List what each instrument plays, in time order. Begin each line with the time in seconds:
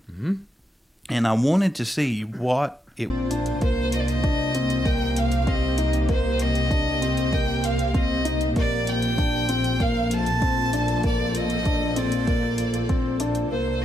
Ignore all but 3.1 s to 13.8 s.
Already playing: double bass section A#1, ambient pad A#3 D4 F4 C5 A5, grand piano C4, violin D5
3.30 grand piano D4, closed hi-hat
3.46 closed hi-hat
3.61 double bass section C2, grand piano A#3, ambient pad C4 G4, violin C5, kick, closed hi-hat
3.92 violin D#5, closed hi-hat
4.00 violin D5
4.08 violin D#5, closed hi-hat
4.24 grand piano D4, kick, closed hi-hat
4.55 grand piano C4, closed hi-hat
4.70 closed hi-hat
4.85 grand piano A#3, violin G5, kick, closed hi-hat
5.16 violin F5, closed hi-hat
5.32 closed hi-hat
5.47 grand piano C4, violin D#5, kick, closed hi-hat
5.78 grand piano D#4, closed hi-hat
5.93 closed hi-hat
6.09 grand piano A#3, ambient pad C5, violin C5, kick, closed hi-hat
6.39 violin D#5, closed hi-hat
6.55 closed hi-hat
6.71 grand piano D4, kick, closed hi-hat
7.02 grand piano C4, closed hi-hat
7.17 closed hi-hat
7.33 grand piano A#3, violin G5, kick, closed hi-hat
7.64 violin F5, closed hi-hat
7.79 closed hi-hat
7.88 violin F5
7.94 grand piano C4, violin D#5, kick, closed hi-hat
8.25 grand piano D#4, closed hi-hat
8.41 closed hi-hat
8.56 double bass section A#1, grand piano A#3, ambient pad F4 A4, violin D5, kick, closed hi-hat
8.87 violin G5, closed hi-hat
9.02 closed hi-hat
9.18 grand piano D4, kick, closed hi-hat
9.49 grand piano C4, closed hi-hat
9.64 closed hi-hat
9.80 grand piano A#3, violin F5, kick, closed hi-hat
10.11 violin A5, closed hi-hat
10.26 closed hi-hat
10.41 grand piano C4, kick, closed hi-hat
10.73 grand piano D4, closed hi-hat
10.88 closed hi-hat
11.03 grand piano A#3, violin D5, kick, closed hi-hat
11.35 violin D#5, closed hi-hat
11.50 closed hi-hat
11.65 grand piano D4, kick, closed hi-hat
11.96 grand piano C4, violin D5, closed hi-hat
12.12 closed hi-hat
12.27 grand piano A#3, kick, closed hi-hat
12.58 closed hi-hat
12.74 closed hi-hat
12.89 grand piano C4, kick, closed hi-hat
13.20 grand piano D4, closed hi-hat
13.35 closed hi-hat
13.50 double bass section C2, ambient pad A#3 C4 G4 C5, grand piano A#3, violin C5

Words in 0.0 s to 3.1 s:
mm-hmm. And I wanted to see what it